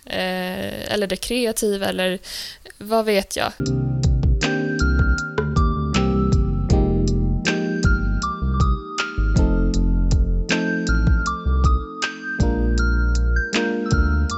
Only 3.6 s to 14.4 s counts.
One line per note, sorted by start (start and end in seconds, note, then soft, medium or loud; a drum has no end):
3.60 4.19 D#3 medium
3.60 4.19 A#3 medium
3.60 4.20 C4 medium
3.60 4.20 D4 medium
3.60 4.21 G4 medium
3.66 4.32 C2 loud
3.66 closed hi-hat medium
4.03 kick medium
4.03 closed hi-hat medium
4.23 kick loud
4.41 5.36 D#3 medium
4.41 5.37 A#3 medium
4.41 5.37 C4 medium
4.41 5.38 D4 medium
4.41 4.78 G6 loud
4.41 clap loud
4.41 closed hi-hat medium
4.46 5.39 G4 medium
4.79 5.13 C2 loud
4.79 5.59 F6 loud
4.79 closed hi-hat medium
4.99 kick loud
5.18 closed hi-hat medium
5.38 5.54 D2 medium
5.38 cross-stick loud
5.56 5.73 D#2 loud
5.56 5.92 D6 medium
5.56 kick loud
5.56 closed hi-hat medium
5.76 5.92 D2 medium
5.93 6.11 C2 loud
5.93 6.54 E3 medium
5.93 6.55 G3 medium
5.93 6.55 A#3 medium
5.93 6.56 C4 medium
5.93 6.47 E6 medium
5.93 clap loud
5.93 closed hi-hat medium
5.97 6.57 G4 medium
6.13 6.30 C2 medium
6.32 6.65 F#1 medium
6.32 kick loud
6.32 closed hi-hat medium
6.69 7.36 F1 loud
6.69 7.17 F3 medium
6.69 7.17 G#3 medium
6.69 7.18 A#3 medium
6.69 7.18 D#4 medium
6.69 kick loud
6.69 closed hi-hat medium
6.73 7.19 G4 medium
7.08 closed hi-hat medium
7.45 8.40 F3 medium
7.45 8.41 G#3 medium
7.45 8.41 A#3 medium
7.45 8.42 D#4 medium
7.45 7.61 G6 loud
7.45 clap loud
7.45 closed hi-hat medium
7.49 8.42 G4 medium
7.83 8.17 G1 medium
7.83 8.24 F6 medium
7.83 kick medium
7.83 closed hi-hat medium
8.22 8.30 C2 soft
8.22 8.53 D6 medium
8.22 closed hi-hat medium
8.41 8.74 C2 medium
8.54 8.60 D6 medium
8.60 9.00 D#6 medium
8.60 kick loud
8.60 closed hi-hat medium
8.98 9.51 F6 medium
8.98 clap loud
8.98 closed hi-hat medium
9.17 9.34 G#1 medium
9.35 9.69 F1 loud
9.35 10.26 F3 medium
9.35 10.27 A3 medium
9.35 10.28 C4 medium
9.35 10.28 D#4 medium
9.35 kick loud
9.35 closed hi-hat medium
9.39 10.29 A4 medium
9.74 10.40 F1 loud
9.74 closed hi-hat medium
10.11 kick loud
10.11 closed hi-hat medium
10.49 11.44 F3 medium
10.49 11.45 A3 medium
10.49 11.45 C4 medium
10.49 11.46 D#4 medium
10.49 10.86 G6 loud
10.49 clap loud
10.49 closed hi-hat medium
10.53 11.46 A4 medium
10.87 11.21 A1 loud
10.87 11.27 F6 loud
10.87 closed hi-hat medium
11.07 kick loud
11.26 11.34 C2 soft
11.26 11.65 D6 medium
11.26 closed hi-hat medium
11.45 11.78 C2 medium
11.64 12.00 D#6 medium
11.64 kick medium
11.64 closed hi-hat medium
12.02 12.81 G6 loud
12.02 clap loud
12.02 closed hi-hat medium
12.39 13.39 A#1 loud
12.39 13.30 G#3 medium
12.39 13.31 A#3 medium
12.39 13.31 D4 medium
12.39 13.32 F4 medium
12.39 kick loud
12.39 closed hi-hat medium
12.43 13.32 A#4 medium
12.78 13.37 F6 loud
12.78 closed hi-hat medium
13.15 closed hi-hat medium
13.36 13.87 G6 loud
13.52 14.37 G#3 medium
13.52 14.37 A#3 medium
13.52 14.37 D4 medium
13.52 14.37 F4 medium
13.52 clap loud
13.52 closed hi-hat medium
13.57 14.37 A#4 medium
13.86 13.92 E6 medium
13.91 14.25 D2 loud
13.91 14.31 F6 medium
13.91 kick medium
13.91 closed hi-hat medium
14.30 14.37 F2 soft
14.30 14.37 D6 medium
14.30 closed hi-hat medium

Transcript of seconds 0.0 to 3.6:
Eh, eller det kreativa, eller vad vet jag.